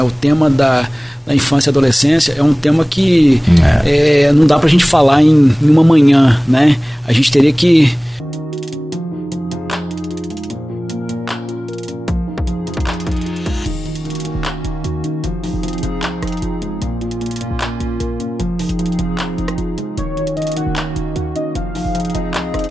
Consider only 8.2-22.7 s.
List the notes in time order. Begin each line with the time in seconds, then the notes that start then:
Already playing: D#2 D#3 C#4 D#4 F#4
8.33 D#4, closed hi-hat
8.53 F#4, closed hi-hat
8.58 closed hi-hat
8.63 closed hi-hat
8.68 closed hi-hat
8.72 D#3 C#4, closed hi-hat
8.92 F2 F3 D#4 G#4, closed hi-hat
9.12 F3 D#4
9.32 F3, closed hi-hat
9.51 F3, closed hi-hat
9.71 F3, clap, closed hi-hat
9.91 D#4, closed hi-hat
9.97 closed hi-hat
10.04 closed hi-hat
10.11 F4, closed hi-hat
10.17 closed hi-hat
10.24 closed hi-hat
10.30 F3 G#3, closed hi-hat
10.37 closed hi-hat
10.43 closed hi-hat
10.50 A#2 A#3 C#4 A#4, closed hi-hat
10.70 A#2 F4
10.90 A#2 A#3, closed hi-hat
11.09 A#2 A#3, closed hi-hat
11.29 A#2, clap, closed hi-hat
11.49 F4, closed hi-hat
11.68 A#4, closed hi-hat
11.73 closed hi-hat
11.78 closed hi-hat
11.83 closed hi-hat
11.88 A#2 C#4, closed hi-hat
12.08 F2 F3 D#4 G#4, kick, closed hi-hat
12.28 F3 D#4
12.38 kick
12.47 F3, closed hi-hat
12.67 F3, closed hi-hat
12.74 kick, closed hi-hat
12.80 closed hi-hat
12.87 F3, clap, closed hi-hat, reverse cymbal
12.93 closed hi-hat
13.00 closed hi-hat
13.07 D#4, kick, closed hi-hat
13.11 closed hi-hat
13.16 closed hi-hat
13.21 closed hi-hat
13.26 F4, closed hi-hat
13.36 closed hi-hat
13.46 F3 G#3, kick, closed hi-hat
13.66 D#1 D#3 A#3 C#4 F#4, closed hi-hat, crash
13.86 D#3 D#4, closed hi-hat
13.95 closed hi-hat
14.05 D#3, closed hi-hat
14.10 closed hi-hat
14.15 closed hi-hat
14.20 closed hi-hat
14.25 D#3, closed hi-hat
14.35 D#1
14.45 D#3, clap, closed hi-hat
14.65 D#1 D#4, closed hi-hat
14.84 D#2 F#4, closed hi-hat
15.04 D#3 C#4, closed hi-hat
15.24 F1 F3 C4 D#4 G#4, closed hi-hat
15.43 G#1 F3 D#4, open hi-hat
15.53 F1
15.63 F3, closed hi-hat
15.68 closed hi-hat
15.73 closed hi-hat
15.78 closed hi-hat
15.83 F1 F3, closed hi-hat
16.03 C2 F3, clap, closed hi-hat
16.22 F1 D#4, cross-stick, closed hi-hat
16.27 closed hi-hat
16.32 closed hi-hat
16.37 closed hi-hat
16.42 F1 F4, closed hi-hat
16.62 F3 G#3, closed hi-hat
16.82 A#1 A#2 A#3 C#4 F4, closed hi-hat
17.01 A#2 F4, closed hi-hat
17.11 closed hi-hat
17.21 A#2 A#3, closed hi-hat
17.26 closed hi-hat
17.31 closed hi-hat
17.36 closed hi-hat
17.41 A#2 A#3, closed hi-hat
17.51 A#1
17.61 A#2, clap, closed hi-hat
17.80 A#1 F4, closed hi-hat
18.00 A#1 A#4, closed hi-hat
18.20 A#2 C#4, closed hi-hat
18.39 F1 F3 C4 D#4 G#4, closed hi-hat
18.59 F3 D#4, closed hi-hat, open hi-hat
18.69 F1, closed hi-hat
18.79 F3, closed hi-hat
18.86 closed hi-hat
18.92 closed hi-hat
18.98 F1 F3, closed hi-hat
19.19 F3, clap, closed hi-hat
19.38 F1 D#4, closed hi-hat
19.48 cross-stick, closed hi-hat
19.58 F1 F4, closed hi-hat
19.78 F3 G#3, closed hi-hat
19.97 D#1 D#3 A#3 C#4 F#4 C#5, closed hi-hat
20.17 D#3 D#4, closed hi-hat
20.27 closed hi-hat
20.37 D#3 D#5, closed hi-hat
20.42 closed hi-hat
20.47 closed hi-hat
20.52 closed hi-hat
20.56 D#3 F#5, closed hi-hat
20.67 D#1
20.76 D#3, clap, closed hi-hat
20.96 D#1 D#4, closed hi-hat
21.16 D#2 F#4, closed hi-hat
21.36 D#3 C#4 D#5, closed hi-hat
21.55 F1 F3 C4 D#4 G#4 F5, closed hi-hat
21.75 G#1 F3 D#4, open hi-hat
21.85 F1
21.95 F3, closed hi-hat
22.00 closed hi-hat
22.05 closed hi-hat
22.10 closed hi-hat
22.15 F1 F3 D#5, closed hi-hat
22.34 C2 F3, clap, closed hi-hat
22.54 F1 D#4, cross-stick, closed hi-hat
22.59 closed hi-hat
22.64 closed hi-hat